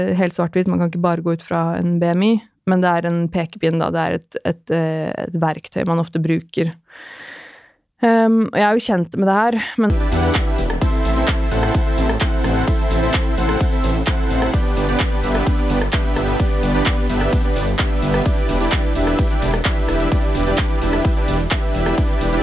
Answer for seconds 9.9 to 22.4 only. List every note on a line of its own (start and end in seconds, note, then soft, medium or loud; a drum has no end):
10.00 10.09 D4 medium
10.00 10.09 E4 medium
10.00 10.09 G4 medium
10.00 10.09 B4 medium
10.00 10.09 D5 medium
10.00 closed hi-hat soft
10.12 10.30 E2 medium
10.12 10.44 D4 medium
10.12 10.44 E4 medium
10.12 10.44 G4 medium
10.12 10.44 B4 medium
10.12 10.44 F#5 loud
10.12 open hi-hat loud
10.23 closed hi-hat soft
10.35 kick loud
10.35 clap loud
10.35 closed hi-hat soft
10.47 10.59 D4 medium
10.47 10.59 E4 medium
10.47 10.59 G4 medium
10.47 10.59 B4 medium
10.47 10.59 E5 loud
10.47 closed hi-hat soft
10.58 10.77 E1 medium
10.58 open hi-hat loud
10.70 cross-stick medium
10.70 closed hi-hat medium
10.81 11.14 C4 medium
10.81 11.14 E4 medium
10.81 11.14 A4 medium
10.81 11.14 C5 medium
10.81 11.14 E5 loud
10.81 kick loud
10.81 closed hi-hat medium
10.81 ride medium
10.93 closed hi-hat soft
11.05 11.23 A1 loud
11.05 open hi-hat loud
11.16 11.48 C4 medium
11.16 11.48 E4 medium
11.16 11.48 A4 medium
11.16 11.48 C5 medium
11.16 11.48 E5 loud
11.16 closed hi-hat soft
11.28 kick loud
11.28 clap loud
11.28 closed hi-hat medium
11.28 ride medium
11.40 closed hi-hat soft
11.51 11.70 A1 medium
11.51 11.83 C4 medium
11.51 11.83 E4 medium
11.51 11.83 A4 medium
11.51 11.83 C5 medium
11.51 11.83 F#5 medium
11.51 open hi-hat loud
11.63 cross-stick medium
11.63 closed hi-hat medium
11.75 kick loud
11.75 closed hi-hat soft
11.75 ride medium
11.86 12.07 C4 medium
11.86 12.07 E4 medium
11.86 12.06 A4 medium
11.86 12.07 C5 medium
11.86 12.06 E5 medium
11.86 closed hi-hat soft
11.98 12.16 A1 loud
11.98 open hi-hat loud
12.09 cross-stick medium
12.09 closed hi-hat soft
12.21 12.65 C4 medium
12.21 12.65 E4 medium
12.21 12.65 A4 medium
12.21 12.65 C5 medium
12.21 12.65 F#5 medium
12.21 kick loud
12.21 clap loud
12.21 closed hi-hat medium
12.21 ride medium
12.33 closed hi-hat soft
12.44 12.63 A1 medium
12.44 cross-stick medium
12.44 open hi-hat medium
12.56 closed hi-hat soft
12.68 13.00 C4 medium
12.68 13.00 E4 medium
12.68 13.00 A4 medium
12.68 13.00 C5 medium
12.68 13.00 E5 loud
12.68 kick loud
12.68 closed hi-hat medium
12.68 ride medium
12.79 closed hi-hat soft
12.91 13.09 A1 loud
12.91 open hi-hat loud
13.02 13.35 C4 medium
13.02 13.35 E4 medium
13.02 13.35 A4 medium
13.02 13.35 C5 medium
13.02 13.35 E5 loud
13.02 closed hi-hat medium
13.14 kick loud
13.14 clap loud
13.14 closed hi-hat medium
13.14 ride medium
13.26 closed hi-hat soft
13.37 13.56 A1 medium
13.37 13.69 C4 medium
13.37 13.69 E4 medium
13.37 13.69 A4 medium
13.37 13.69 C5 medium
13.37 13.69 F#5 medium
13.37 open hi-hat medium
13.49 cross-stick medium
13.49 closed hi-hat medium
13.61 kick loud
13.61 closed hi-hat medium
13.61 ride medium
13.72 13.92 C4 medium
13.72 13.93 E4 medium
13.72 13.93 A4 medium
13.72 13.92 C5 medium
13.72 13.93 E5 medium
13.72 closed hi-hat soft
13.84 14.02 A1 loud
13.84 open hi-hat loud
13.95 closed hi-hat soft
14.07 14.51 C4 medium
14.07 14.51 E4 medium
14.07 14.51 A4 medium
14.07 14.51 C5 medium
14.07 14.51 F#5 loud
14.07 kick loud
14.07 clap loud
14.07 closed hi-hat medium
14.07 ride medium
14.19 closed hi-hat soft
14.30 14.49 A1 medium
14.30 open hi-hat medium
14.42 cross-stick medium
14.42 closed hi-hat medium
14.54 14.86 B3 medium
14.54 14.86 D4 medium
14.54 14.86 G4 medium
14.54 14.86 B4 medium
14.54 14.86 D5 loud
14.54 kick loud
14.54 closed hi-hat medium
14.54 ride medium
14.65 closed hi-hat soft
14.77 14.95 G1 loud
14.77 open hi-hat loud
14.88 15.21 B3 medium
14.88 15.21 D4 medium
14.88 15.21 G4 medium
14.88 15.21 B4 medium
14.88 15.21 D5 loud
14.88 closed hi-hat medium
15.00 kick loud
15.00 clap loud
15.00 closed hi-hat medium
15.00 ride medium
15.12 closed hi-hat soft
15.23 15.42 G1 medium
15.23 15.55 B3 medium
15.23 15.55 D4 medium
15.23 15.55 G4 medium
15.23 15.55 B4 medium
15.23 15.55 E5 medium
15.23 open hi-hat medium
15.35 cross-stick medium
15.35 closed hi-hat medium
15.47 kick loud
15.47 closed hi-hat medium
15.47 ride medium
15.58 15.79 B3 medium
15.58 15.79 D4 medium
15.58 15.79 G4 medium
15.58 15.79 B4 medium
15.58 15.79 D5 loud
15.58 closed hi-hat soft
15.70 15.88 G1 loud
15.70 open hi-hat loud
15.81 cross-stick medium
15.81 closed hi-hat medium
15.93 16.37 B3 medium
15.93 16.37 D4 medium
15.93 16.37 G4 medium
15.93 16.37 B4 medium
15.93 16.37 E5 medium
15.93 kick loud
15.93 clap loud
15.93 closed hi-hat medium
15.93 ride medium
16.05 closed hi-hat soft
16.16 16.35 G1 medium
16.16 cross-stick medium
16.16 open hi-hat medium
16.28 closed hi-hat medium
16.40 16.72 B3 medium
16.40 16.72 D4 medium
16.40 16.72 G4 medium
16.40 16.72 B4 medium
16.40 16.72 D5 loud
16.40 kick loud
16.40 closed hi-hat medium
16.40 ride medium
16.51 closed hi-hat soft
16.63 16.81 G1 loud
16.63 open hi-hat loud
16.74 17.07 B3 medium
16.74 17.07 D4 medium
16.74 17.07 G4 medium
16.74 17.07 B4 medium
16.74 17.07 D5 loud
16.74 closed hi-hat medium
16.86 kick loud
16.86 clap loud
16.86 closed hi-hat medium
16.86 ride medium
16.98 closed hi-hat soft
17.09 17.28 G1 medium
17.09 17.41 B3 medium
17.09 17.41 D4 medium
17.09 17.41 G4 medium
17.09 17.41 B4 medium
17.09 17.41 E5 medium
17.09 open hi-hat medium
17.21 cross-stick medium
17.21 closed hi-hat medium
17.33 kick loud
17.33 closed hi-hat medium
17.33 ride medium
17.44 17.65 B3 medium
17.44 17.65 D4 medium
17.44 17.65 G4 medium
17.44 17.65 B4 medium
17.44 17.65 D5 medium
17.44 closed hi-hat soft
17.56 17.74 G1 loud
17.56 open hi-hat loud
17.68 closed hi-hat medium
17.79 18.23 B3 medium
17.79 18.23 D4 medium
17.79 18.23 G4 medium
17.79 18.23 B4 medium
17.79 18.23 E5 medium
17.79 kick loud
17.79 clap loud
17.79 closed hi-hat medium
17.79 ride medium
17.91 closed hi-hat soft
18.02 18.21 G1 medium
18.02 open hi-hat medium
18.14 cross-stick medium
18.14 closed hi-hat medium
18.26 18.58 D4 medium
18.26 18.58 E4 medium
18.26 18.58 G4 medium
18.26 18.58 B4 medium
18.26 18.58 D5 loud
18.26 kick loud
18.26 closed hi-hat medium
18.26 ride medium
18.37 closed hi-hat soft
18.49 18.68 E1 loud
18.49 open hi-hat loud
18.61 18.93 D4 medium
18.61 18.93 E4 medium
18.61 18.93 G4 medium
18.61 18.93 B4 medium
18.61 18.93 D5 loud
18.61 closed hi-hat medium
18.72 kick loud
18.72 clap loud
18.72 closed hi-hat medium
18.72 ride medium
18.84 closed hi-hat soft
18.95 19.14 E1 medium
18.95 19.28 D4 medium
18.95 19.28 E4 medium
18.95 19.28 G4 medium
18.95 19.28 B4 medium
18.95 19.28 E5 medium
18.95 open hi-hat medium
19.07 cross-stick medium
19.07 closed hi-hat medium
19.19 kick loud
19.19 closed hi-hat medium
19.19 ride medium
19.30 19.51 D4 medium
19.30 19.51 E4 medium
19.30 19.51 G4 medium
19.30 19.51 B4 medium
19.30 19.51 D5 loud
19.30 closed hi-hat soft
19.42 19.61 E1 loud
19.42 open hi-hat loud
19.54 cross-stick medium
19.54 closed hi-hat medium
19.65 20.09 D4 medium
19.65 20.09 E4 medium
19.65 20.09 G4 medium
19.65 20.09 B4 medium
19.65 20.09 E5 medium
19.65 kick loud
19.65 clap loud
19.65 closed hi-hat medium
19.65 ride medium
19.77 closed hi-hat soft
19.88 20.07 E1 medium
19.88 cross-stick medium
19.88 open hi-hat medium
20.00 closed hi-hat medium
20.12 20.44 D4 medium
20.12 20.44 E4 medium
20.12 20.44 G4 medium
20.12 20.44 B4 medium
20.12 20.44 D5 loud
20.12 kick loud
20.12 closed hi-hat medium
20.12 ride medium
20.23 closed hi-hat soft
20.35 20.54 E1 loud
20.35 open hi-hat loud
20.47 20.79 D4 medium
20.47 20.79 E4 medium
20.47 20.79 G4 medium
20.47 20.79 B4 medium
20.47 20.79 D5 loud
20.47 closed hi-hat medium
20.58 kick loud
20.58 clap loud
20.58 closed hi-hat medium
20.58 ride medium
20.70 closed hi-hat soft
20.81 21.00 E1 medium
20.81 21.14 D4 medium
20.81 21.14 E4 medium
20.81 21.14 G4 medium
20.81 21.14 B4 medium
20.81 21.14 E5 medium
20.81 open hi-hat loud
20.93 cross-stick medium
20.93 closed hi-hat medium
21.05 kick loud
21.05 closed hi-hat medium
21.05 ride medium
21.16 21.37 D4 medium
21.16 21.37 E4 medium
21.16 21.37 G4 medium
21.16 21.37 B4 medium
21.16 21.37 D5 medium
21.16 closed hi-hat soft
21.28 21.47 E1 loud
21.28 open hi-hat loud
21.40 closed hi-hat medium
21.51 21.95 D4 medium
21.51 21.95 E4 medium
21.51 21.95 G4 medium
21.51 21.95 B4 medium
21.51 21.95 E5 medium
21.51 kick loud
21.51 clap loud
21.51 closed hi-hat medium
21.51 ride medium
21.63 closed hi-hat soft
21.74 21.93 E1 medium
21.74 open hi-hat medium
21.86 cross-stick medium
21.86 closed hi-hat medium
21.98 22.30 D4 medium
21.98 22.30 E4 medium
21.98 22.30 G4 medium
21.98 22.30 B4 medium
21.98 22.30 D5 loud
21.98 kick loud
21.98 closed hi-hat medium
21.98 ride medium
22.09 closed hi-hat soft
22.21 22.40 E1 loud
22.21 open hi-hat loud
22.33 22.43 D4 medium
22.33 22.43 E4 medium
22.33 22.43 G4 medium
22.33 22.43 B4 medium
22.33 22.43 D5 loud
22.33 closed hi-hat medium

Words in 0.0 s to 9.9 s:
helt svart-hvitt. Man kan ikke bare gå ut fra en BMI. Men det er en pekepinn, da. Det er et, et, eh, et verktøy man ofte bruker. Um, og jeg er jo kjent med det her, men